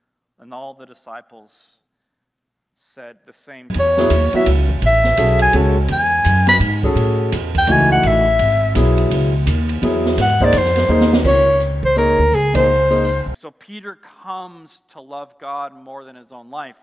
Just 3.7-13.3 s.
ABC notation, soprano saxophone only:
X:1
M:3/4
L:1/8
Q:"Swing" 1/4=168
K:Alyd
V:1 name="Soprano saxophone"
c3 e z2 | e3 g z2 | g3 b z2 | z3 =g ^g f |
e4 z2 | z6 | f =d ^B3 z | [K:Db] d2 z c B2 |
A c4 z |]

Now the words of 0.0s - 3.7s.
And all the disciples said the same.